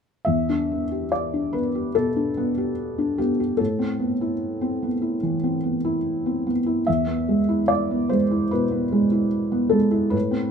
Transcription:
0.25 E2 E5
0.49 D4
0.72 B3
0.92 G4
1.12 D5
1.34 D4
1.53 B3 B4
1.75 G4
1.95 B2 A4
2.16 D4
2.37 B3
2.58 G4
2.98 D4
3.18 B3 G4
3.40 G4
3.57 A2 A4
3.79 C4
4.00 B3
4.21 E4
4.61 C4
4.83 B3
5.02 E4
5.23 E3
5.44 C4
5.63 B3
5.85 E4
6.26 C4
6.47 B3
6.66 E4
6.87 E2 E5
7.07 B3
7.29 G#3
7.49 E4
7.68 D5
7.91 B3
8.09 G#3 C5
8.31 E4
8.51 B2 B4
8.71 B3
8.92 G#3
9.11 E4
9.52 B3
9.70 G#3 A4
9.91 E4
10.10 A2 B4
10.31 C4

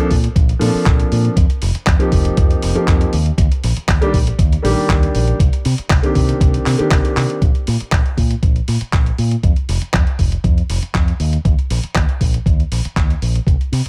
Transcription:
0.00 F3 A#3 C4 D4 A4
0.10 A#2, kick, open hi-hat
0.24 closed hi-hat
0.36 A#1, kick, closed hi-hat
0.49 closed hi-hat
0.59 A#2 F3 A#3 C4 D4 A4, open hi-hat
0.74 muted fingered electric bass stroke
0.86 A#1, kick, clap, closed hi-hat
1.00 closed hi-hat
1.12 A#2, open hi-hat
1.25 closed hi-hat
1.37 F2, kick, closed hi-hat
1.50 closed hi-hat
1.62 F1, open hi-hat
1.75 muted fingered electric bass stroke, closed hi-hat
1.87 F2, kick, clap, closed hi-hat
1.99 F3 A#3 C4 D#4 G4, closed hi-hat
2.12 F1, kick, open hi-hat
2.25 closed hi-hat
2.37 F2, kick, closed hi-hat
2.51 closed hi-hat
2.62 F1, open hi-hat
2.75 F3 A#3 C4 D#4 G4, closed hi-hat
2.88 F2, kick, clap, closed hi-hat
3.01 closed hi-hat
3.13 D#2, open hi-hat
3.26 closed hi-hat
3.38 D#2, kick, closed hi-hat
3.52 closed hi-hat
3.64 A#1, open hi-hat
3.77 muted fingered electric bass stroke, closed hi-hat
3.88 D#2, kick, clap, closed hi-hat
4.01 D#3 G3 A#3 D4 G4, closed hi-hat
4.13 A#1, kick, open hi-hat
4.27 closed hi-hat
4.39 D#2, kick, closed hi-hat
4.53 closed hi-hat
4.62 A#1 D#3 G3 A#3 D4 G4, open hi-hat
4.89 D#2, kick, clap, closed hi-hat
5.03 closed hi-hat
5.15 A#1, open hi-hat
5.28 closed hi-hat
5.40 C2, kick, closed hi-hat
5.53 closed hi-hat
5.65 C3, open hi-hat
5.78 muted fingered electric bass stroke, closed hi-hat
5.90 C2, kick, clap, closed hi-hat
6.02 D#3 A#3 C4 D4 G4, closed hi-hat
6.15 C3, kick, open hi-hat
6.29 closed hi-hat
6.41 C2, kick, closed hi-hat
6.54 closed hi-hat
6.66 C3, clap, open hi-hat
6.78 D#3 A#3 C4 D4 G4, muted fingered electric bass stroke, closed hi-hat
6.91 C2, kick, clap, closed hi-hat
7.05 closed hi-hat
7.17 C3, clap, open hi-hat
7.30 closed hi-hat
7.42 A#1, kick, closed hi-hat
7.55 closed hi-hat
7.67 A#2, open hi-hat
7.80 muted fingered electric bass stroke, closed hi-hat
7.92 A#1, kick, clap, closed hi-hat
8.06 closed hi-hat
8.17 A#2, kick, open hi-hat
8.31 closed hi-hat
8.43 A#1, kick, closed hi-hat
8.56 closed hi-hat
8.68 A#2, open hi-hat
8.81 muted fingered electric bass stroke, closed hi-hat
8.93 A#1, kick, clap, closed hi-hat
9.06 closed hi-hat
9.18 A#2, open hi-hat
9.31 closed hi-hat
9.43 F2, kick, closed hi-hat
9.56 closed hi-hat
9.69 F1, open hi-hat
9.82 closed hi-hat
9.94 F2, kick, clap, closed hi-hat
10.07 closed hi-hat
10.19 F1, kick, open hi-hat
10.32 closed hi-hat
10.44 F2, kick, closed hi-hat
10.58 closed hi-hat
10.69 F1, open hi-hat
10.82 muted fingered electric bass stroke, closed hi-hat
10.95 F2, kick, clap, closed hi-hat
11.08 closed hi-hat
11.20 D#2, open hi-hat
11.33 closed hi-hat
11.45 D#2, kick, closed hi-hat
11.59 closed hi-hat
11.70 A#1, open hi-hat
11.84 closed hi-hat
11.95 D#2, kick, clap, closed hi-hat
12.09 closed hi-hat
12.21 A#1, kick, open hi-hat
12.34 closed hi-hat
12.46 D#2, kick, closed hi-hat
12.60 closed hi-hat
12.72 A#1, open hi-hat
12.85 muted fingered electric bass stroke, closed hi-hat
12.96 D#2, kick, clap, closed hi-hat
13.10 closed hi-hat
13.22 A#1, open hi-hat
13.35 closed hi-hat
13.47 C2, kick, closed hi-hat
13.61 closed hi-hat
13.72 C3, open hi-hat
13.86 closed hi-hat

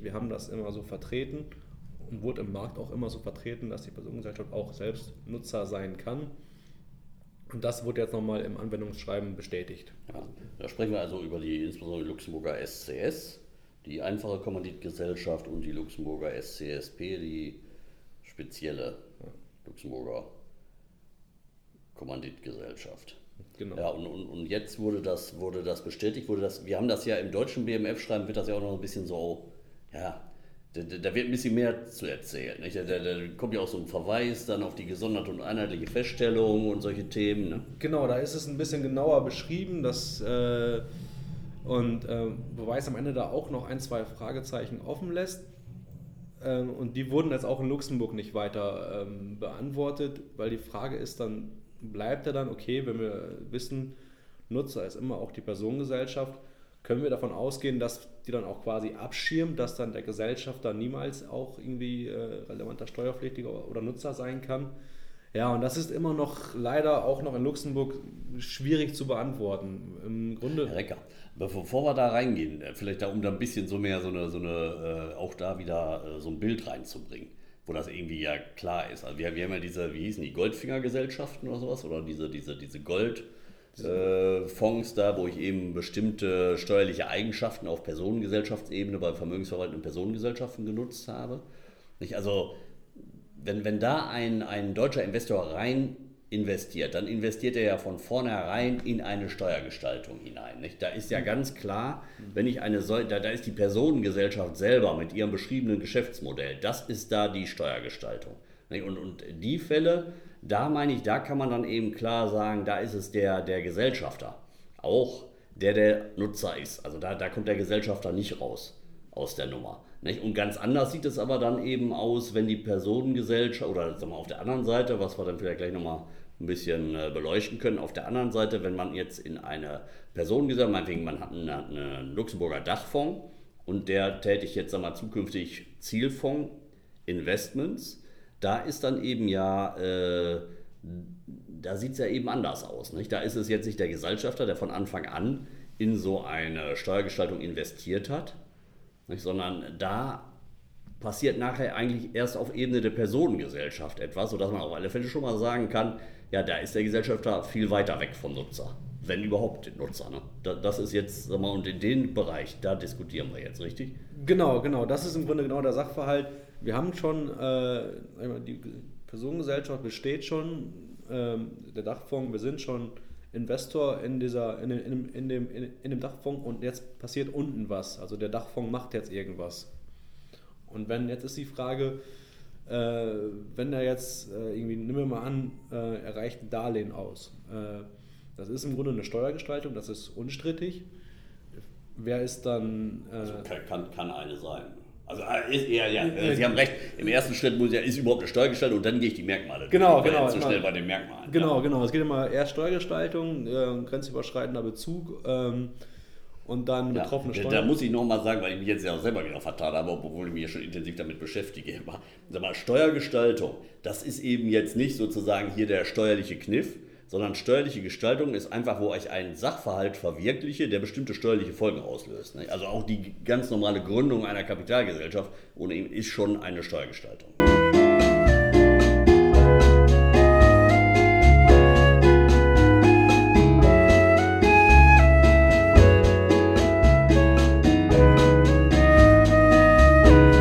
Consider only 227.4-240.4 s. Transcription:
Already playing: E3 G#3 D4 F4 B4
227.46 E2, snare
227.73 G#3 D4 F4 E5, snare
227.99 kick, cross-stick, snare
228.26 B1 B2 D5, kick, snare
228.52 G#3 D4 F4 D5, snare
228.80 cross-stick, snare
229.06 E2 B3 F4 G#4, kick, snare
229.31 C#2 C#3 F4 G#4 B4, kick, snare
229.37 B4 D#5
229.60 C#2, cross-stick, snare
229.87 C#5, snare
230.13 B3 F4 G#4 D#5, kick, snare
230.40 G#1 G#2, kick, cross-stick, snare
230.68 F5, snare
230.94 B3 F4 G#4, snare
231.21 C#2, kick, snare
231.45 C#2 C#3 B3 F4 G#4, kick, cross-stick, snare
231.49 G#4 B4 C#5 D#5
231.75 C#2, snare
232.01 B3 F4 G#4 B4, snare
232.28 B4, kick, cross-stick, snare
232.55 G#1 G#2, kick, snare
232.81 B3 F4 G#4 G#5, snare
233.09 cross-stick, snare
233.34 C#2 A3 E4 G#4, kick, snare
233.58 F#2 F#3 E4 G#4, kick, snare
233.64 C#5 E5
233.88 F#2, cross-stick, snare
234.16 F#5, snare
234.41 A3 E4 G#4 G#5, kick, snare
234.69 C#2 C#3, kick, cross-stick, snare
234.96 E5, snare
235.23 A3 E4 G#4, snare
235.49 F#2, kick, snare
235.73 F#2 F#3 A3 E4 G#4, kick, cross-stick, snare
235.78 B4 C#5
236.03 F#2 C#5, snare
236.29 A3 E4 G#4, snare
236.56 E5, kick, cross-stick, snare
236.83 C#2 C#3, kick, snare
237.09 A3 E4 G#4, snare
237.15 C#5
237.37 cross-stick, snare
237.63 F#2 E3 B3 D#4, kick, snare
237.89 C#2 C#3 G#4 B4, kick, snare
237.93 B4 D#5
238.17 C#2, cross-stick, snare
238.44 snare
238.48 C#5
238.70 E3 B3 D#4, kick, snare
238.77 D#5
238.97 G#1 G#2, kick, cross-stick, snare
239.24 snare
239.29 D#5
239.51 E3 B3 D#4, snare
239.77 C#2, kick, snare
240.03 C#2 C#3 E3 B3 D#4 G#4 B4, kick, cross-stick, snare
240.07 B4 D#5
240.32 C#2, snare

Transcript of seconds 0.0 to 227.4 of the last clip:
Wir haben das immer so vertreten und wurde im Markt auch immer so vertreten, dass die Personengesellschaft auch selbst Nutzer sein kann. Und das wurde jetzt nochmal im Anwendungsschreiben bestätigt. Ja, da sprechen wir also über die insbesondere Luxemburger SCS die einfache Kommanditgesellschaft und die Luxemburger SCSP, die spezielle Luxemburger Kommanditgesellschaft. Genau. Ja, und, und, und jetzt wurde das, wurde das bestätigt, wurde das, wir haben das ja im deutschen BMF-Schreiben, wird das ja auch noch ein bisschen so, ja, da, da wird ein bisschen mehr zu erzählen. Nicht? Da, da, da, kommt ja auch so ein Verweis dann auf die gesonderte und einheitliche Feststellung und solche Themen. Ne? Genau, da ist es ein bisschen genauer beschrieben, dass äh, und äh, wobei es am Ende da auch noch ein, zwei Fragezeichen offen lässt. Ähm, und die wurden jetzt auch in Luxemburg nicht weiter ähm, beantwortet, weil die Frage ist dann, bleibt er dann, okay, wenn wir wissen, Nutzer ist immer auch die Personengesellschaft, können wir davon ausgehen, dass die dann auch quasi abschirmt, dass dann der Gesellschafter niemals auch irgendwie äh, relevanter Steuerpflichtiger oder Nutzer sein kann? Ja, und das ist immer noch leider auch noch in Luxemburg schwierig zu beantworten. Im Grunde. Herr Recker, bevor wir da reingehen, äh, vielleicht da, um da ein bisschen so mehr so eine, so eine äh, auch da wieder äh, so ein Bild reinzubringen, wo das irgendwie ja klar ist. Also wir, wir haben ja diese, wie hießen die, Goldfingergesellschaften oder sowas, oder diese, diese, diese Gold. Fonds da, wo ich eben bestimmte steuerliche Eigenschaften auf Personengesellschaftsebene bei vermögensverwaltenden Personengesellschaften genutzt habe. Nicht? Also wenn, wenn da ein, ein deutscher Investor rein investiert, dann investiert er ja von vornherein in eine Steuergestaltung hinein. Nicht? Da ist ja ganz klar, wenn ich eine da, da ist die Personengesellschaft selber mit ihrem beschriebenen Geschäftsmodell, das ist da die Steuergestaltung. Und, und die Fälle, da meine ich, da kann man dann eben klar sagen, da ist es der, der Gesellschafter. Auch der der Nutzer ist. Also da, da kommt der Gesellschafter nicht raus aus der Nummer. Nicht? Und ganz anders sieht es aber dann eben aus, wenn die Personengesellschaft, oder sagen wir auf der anderen Seite, was wir dann vielleicht gleich nochmal ein bisschen äh, beleuchten können, auf der anderen Seite, wenn man jetzt in eine Personengesellschaft, meinetwegen man hat einen, einen Luxemburger Dachfonds und der tätigt jetzt sagen wir, zukünftig Zielfonds Investments, da ist dann eben ja, äh, da sieht es ja eben anders aus. Nicht? Da ist es jetzt nicht der Gesellschafter, der von Anfang an in so eine Steuergestaltung investiert hat, nicht? Sondern da passiert nachher eigentlich erst auf Ebene der Personengesellschaft etwas, sodass man auf alle Fälle schon mal sagen kann, ja, da ist der Gesellschafter viel weiter weg vom Nutzer, wenn überhaupt den Nutzer. Ne? das ist jetzt, sag mal, und in den Bereich, da diskutieren wir jetzt, richtig? Genau, genau, das ist im Grunde genau der Sachverhalt. Wir haben schon, äh, die Personengesellschaft besteht schon, äh, der Dachfonds, wir sind schon Investor in, dieser, in, in, in, dem, in, in dem Dachfonds und jetzt passiert unten was. Also der Dachfonds macht jetzt irgendwas. Und wenn, jetzt ist die Frage, äh, wenn er jetzt äh, irgendwie, nehmen wir mal an, äh, er reicht ein Darlehen aus. Äh, das ist im Grunde eine Steuergestaltung, das ist unstrittig. Wer ist dann. Äh, also kann, kann eine sein. Also äh, ist, ja, ja, äh, Sie haben recht. Im ersten Schritt muss ja, ist überhaupt eine Steuergestaltung und dann gehe ich die Merkmale. Genau, genau. Zu schnell bei den Merkmalen. Genau, ja. genau. Es geht immer erst Steuergestaltung, äh, grenzüberschreitender Bezug. Ähm, und dann ja, betroffene Steuern. Da muss ich nochmal sagen, weil ich mich jetzt ja auch selber wieder vertan habe, obwohl ich mich ja schon intensiv damit beschäftige. Aber, sag mal, Steuergestaltung, das ist eben jetzt nicht sozusagen hier der steuerliche Kniff, sondern steuerliche Gestaltung ist einfach, wo ich einen Sachverhalt verwirkliche, der bestimmte steuerliche Folgen auslöst. Also auch die ganz normale Gründung einer Kapitalgesellschaft ohne ihn ist schon eine Steuergestaltung.